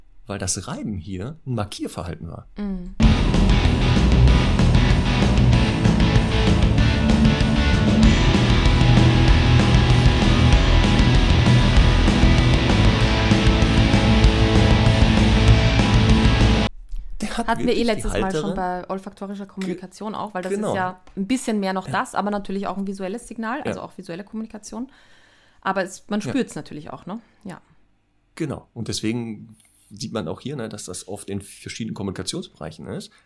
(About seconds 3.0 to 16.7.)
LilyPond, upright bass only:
\new Staff \with { instrumentName = "Upright bass" } { \clef bass \time 4/4 \key e \minor \tempo 4 = 193 e,,8 e,,8 e,,8 e,,8 e,,8 e,,8 b,,8 b,,8 | e,,8 e,,8 e,,8 e,,8 e,,8 e,,8 b,,8 b,,8 | a,,8 a,,8 a,,8 a,,8 a,,8 a,,8 e,8 e,8 | d,8 d,8 d,8 d,8 d,8 d,8 a,8 a,8 |
e,,8 e,,8 e,,8 e,,8 e,,8 e,,8 e,,8 e,,8 | e,,8 e,,8 b,,8 e,,8 e,,8 e,8 e,,8 e,,8 | e,,8 e,,8 e,,8 e,,8 e,,8 e,,8 e,,8 e,,8 | e,,8 e,,8 b,,8 e,,8 e,,8 e,8 gis,,8 a,,8 |
a,,8 a,,8 a,,8 a,,8 a,,8 a,,8 a,,8 a,,8 | a,,8 a,,8 e,8 a,,8 a,,8 a,8 a,,8 a,,8 | a,,8 a,,8 a,,8 a,,8 a,,8 a,,8 a,,8 a,,8 | }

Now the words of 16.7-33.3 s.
Der hat Hatten wir eh letztes Mal schon bei olfaktorischer Kommunikation auch, weil das Genau. ist ja ein bisschen mehr noch das, aber natürlich auch ein visuelles Signal, also Ja. auch visuelle Kommunikation. Aber es, man spürt es natürlich auch, ne? Ja. Genau. Und deswegen sieht man auch hier, ne, dass das oft in verschiedenen Kommunikationsbereichen ist.